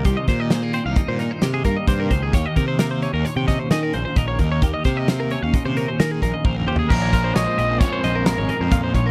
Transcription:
<<
  \new Staff \with { instrumentName = "Clean electric guitar" } { \time 5/4 \key ees \mixolydian \tempo 4 = 132 g'16 ees''16 c''16 ees''16 c''16 aes'16 c''16 f''16 ees''16 c''16 bes'16 c''16 bes'16 aes'16 bes'16 ees''16 c''16 bes'16 c''16 aes'16 | des''16 ees''16 bes'16 c''16 bes'16 c''16 des''16 bes'16 des''16 g''16 ees''16 c''16 ees''16 bes'16 c''16 c''16 ees''16 des''16 bes'16 des''16 | bes'16 ees''16 c''16 ees''16 c''16 bes'16 des''16 f''16 ees''16 c''16 bes'16 c''16 bes'16 aes'16 bes'16 ees''16 c''16 bes'16 c''16 aes'16 | bes'16 des''16 bes'16 c''16 des''16 c''16 ees''16 c''16 des''16 c''16 ees''16 bes'16 bes'16 des''16 bes'16 c''16 f''16 c''16 des''16 bes'16 | }
  \new Staff \with { instrumentName = "Trumpet" } { \time 5/4 \key ees \mixolydian r1 r4 | r1 r4 | r1 r8 g'8 | bes'4 ees''4 des''8 c''8 bes'4. r8 | }
  \new Staff \with { instrumentName = "Clean electric guitar" } { \time 5/4 \key ees \mixolydian << { g'4 aes16 bes16 c'16 ees'8. ees'8 g'8 bes8 g'4 | g'4 bes8 des'4 des'8 aes'8 bes8 bes'4 | g'4 bes8 des'4 des'8 aes'8 bes8 bes'4 | r4 aes8 c'4 r8 aes8 ees'4. | } \\ { <c ees>8 ees4. g,2 c8 ees8 | ees,8 ees4. bes,2 ees,8 ees8 | ees,8 ees4. bes,2 ees,8 ees8 | bes,8 f4. f,2 bes,8 f8 | } >> }
  \new Staff \with { instrumentName = "Overdriven electric guitar" } { \clef bass \time 5/4 \key ees \mixolydian r1 r4 | r1 r4 | r1 r4 | <bes, f bes des'>2 <bes, f bes des'>2. | }
  \new Staff \with { instrumentName = "Picked electric bass" } { \clef bass \time 5/4 \key ees \mixolydian c,16 r16 bes,4~ bes,16 c,16 r16 bes,8 r16 c8 g,16 r16 g,8 des,8 | ees,16 r16 c4~ c16 ees,16 r16 c8 r16 ees8 bes,,16 r16 bes,,8 ees,8 | ees,16 r16 c4~ c16 ees,16 r16 c8 r16 ees8 bes,,16 r16 bes,,8 ees,8 | bes,,4 bes,,16 r16 bes,,8 r8 bes,,8. aes,,16 r16 f,8. bes,,8 | }
  \new DrumStaff \with { instrumentName = "Drums" } \drummode { \time 5/4 <hh bd>8 <hh bd sn>8 <hh sn>8 hh8 <hh bd>8 <hh sn>8 <hh sn>8 <hh bd>8 <hh bd>8 <hh bd>8 | <hh bd>8 <hh bd>8 <hh sn>8 hh8 hh8 <hh bd sn>8 <hh sn>8 hh8 <hh bd>8 <hh bd>8 | <hh bd>8 <hh bd sn>8 <hh sn>8 hh8 <hh bd>8 hh8 <hh sn>8 <hh bd>8 \tuplet 3/2 { <bd tommh>8 toml8 tomfh8 } | <cymc bd>8 <hh bd>8 <hh sn>8 hh8 <hh bd>8 <hh sn>8 <hh sn>8 hh8 <hh bd>8 <hh bd>8 | }
>>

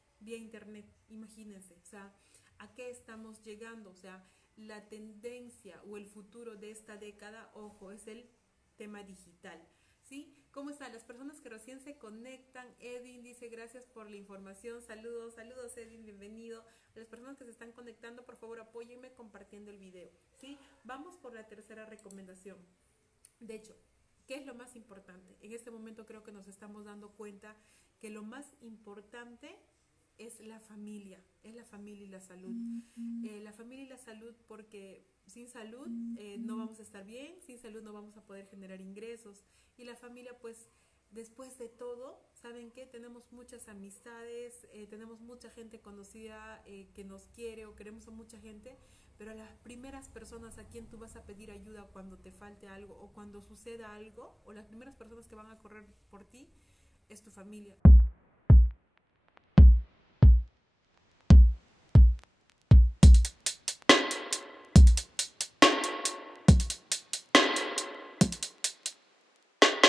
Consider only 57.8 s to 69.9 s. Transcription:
\new DrumStaff \with { instrumentName = "Drums" } \drummode { \time 4/4 \tempo 4 = 139 bd4 r8 bd8 r4 r4 | bd4 r8 bd8 r4 r4 | bd4 r8 bd8 r4 r16 bd8. | <hh bd>16 hh16 hh8 hh8 hh8 <hh sn>8 hh8 hh4 |
<hh bd>16 hh16 hh8 hh8 hh8 <hh sn>8 hh8 hh4 | <hh bd>16 hh16 hh8 hh8 hh8 <hh sn>8 hh8 hh4 | <hh bd>16 hh16 hh8 hh8 hh8 r4 r16 sn8 sn16 | }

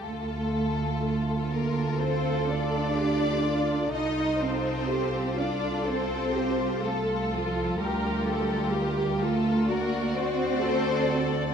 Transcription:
<<
  \new Staff \with { instrumentName = "Violin section" } { \time 4/4 \key d \phrygian \tempo 4 = 62 a'4. bes'8 c''8 d''4. | ees''8 c''4 d''8 c''4 a'8 f'8 | g'4. a'8 bes'8 c''4. | }
  \new Staff \with { instrumentName = "Violin section" } { \time 4/4 \key d \phrygian << { a'1 | a'1 | bes'2 d''2 | } \\ { f'1 | f'1~ | f'2 fis'2 | } >> }
  \new Staff \with { instrumentName = "Viola section" } { \time 4/4 \key d \phrygian r2 a'4 g'8 f'8 | ees'4 g'8 f'8 a'8 g'8 a'4 | bes'8 a'8 g'8 f'8 fis'4 a'4 | }
  \new Staff \with { instrumentName = "Cello section" } { \time 4/4 \key d \phrygian a4. bes8 c'8 d'4. | ees'8 c'4 d'8 c'4 a8 f8 | g4. a8 bes8 c'4. | }
  \new Staff \with { instrumentName = "Double bass section" } { \clef bass \time 4/4 \key d \phrygian d,1 | c,1 | d,1 | }
>>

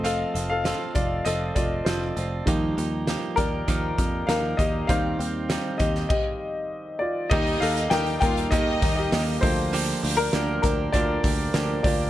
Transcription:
<<
  \new Staff \with { instrumentName = "Violin section" } { \time 4/4 \key ees \lydian \tempo 4 = 99 r1 | r1 | r1 | <ees' ees''>4 <g' g''>8 <f' f''>8 <ees' ees''>4. r8 |
r1 | }
  \new Staff \with { instrumentName = "Grand piano" } { \time 4/4 \key ees \lydian <a' f''>8. <a' f''>8. <f' d''>8 <a' ees''>8 <f' d''>8 <f' c''>8. r16 | r4. <bes' d''>4. <bes' f''>8 <g' ees''>8 | <c'' f''>4. <g' ees''>8 <g' ees''>4. <f' d''>8 | <g' ees''>8 <a' f''>8 <bes' g''>8 <bes' g''>8 <g' ees''>8. <g' ees''>8. <f' c''>8~ |
<f' c''>8. <d' bes'>8. <d' bes'>8 <f' d''>4. <f' d''>8 | }
  \new Staff \with { instrumentName = "Grand piano" } { \clef bass \time 4/4 \key ees \lydian <f a c'>4 r2. | <f g ees'>1 | <ees g c'>1 | r4. <ees g bes>8 r4. <f bes a'>8 |
r1 | }
  \new Staff \with { instrumentName = "Clean electric guitar" } { \time 4/4 \key ees \lydian <f c' f' a'>8 <c' f' a'>8 <f c' f' a'>8 <c' f' a'>8 <f c' f' a'>8 <c' f' a'>8 <f c' f' a'>8 <c' f' a'>8 | <ees f bes ees' g'>8 <bes ees' g'>8 <f bes ees' g'>8 <bes ees' g'>8 <ees f bes ees' g'>8 <bes ees' g'>8 <f bes ees' g'>8 <bes ees' g'>8 | <ees g c' ees' g'>8 <c' ees' g'>8 <g c' ees' g'>8 <c' ees' g'>8 r2 | <ees g bes ees' g'>8 <bes ees' g'>8 <g bes ees' g'>8 <bes ees' g'>8 <ees g bes ees' g'>8 <bes ees' g'>8 <g bes ees' g'>8 <bes d' g'>8 |
<d f bes d' g'>8 <bes d' g'>8 <f bes d' g'>8 <bes d' g'>8 <d f bes d' g'>8 <bes d' g'>8 <f bes d' g'>8 <bes d' g'>8 | }
  \new Staff \with { instrumentName = "Picked electric bass" } { \clef bass \time 4/4 \key ees \lydian f,,8 f,,8. r16 f,,8 f,,8 f,,8 f,,8 f,,8 | ees,8 ees,8. r16 ees,8 ees,8 f,8 ees,8 ees,8 | ees,8 ees,8. r16 ees,8 r2 | ees,8 ees,8 ees,8 ees,8 ees,8 ees,8 ees,8 d,8~ |
d,8 d,8 d,8 d,8 d,8 d,8 d,8 d,8 | }
  \new DrumStaff \with { instrumentName = "Drums" } \drummode { \time 4/4 hh8 hh8 <hh sn>8 <hh bd>8 hh8 <hh bd>8 <hh sn>8 hh8 | <hh bd>8 hh8 <hh sn>8 <hh bd>8 <hh bd>8 <hh bd>8 <hh sn>8 <hh bd>8 | <hh bd>8 hh8 <hh sn>8 <hh bd>16 sn16 <cymc bd>4 r4 | <cymc bd>16 hho16 <hho hhp>16 hhp16 <hho hhp sn>16 hho16 <hho hhp bd>16 hhp16 <hho hhp bd>8 <hho hhp bd>8 <hho hhp sn>8 <hho hhp bd>8 |
<hho hhp>8 <hho hhp>8 <hho hhp sn>8 <hho hhp bd>8 <hho hhp bd>8 <hho hhp bd>8 <hho hhp sn>8 <hho hhp bd>8 | }
>>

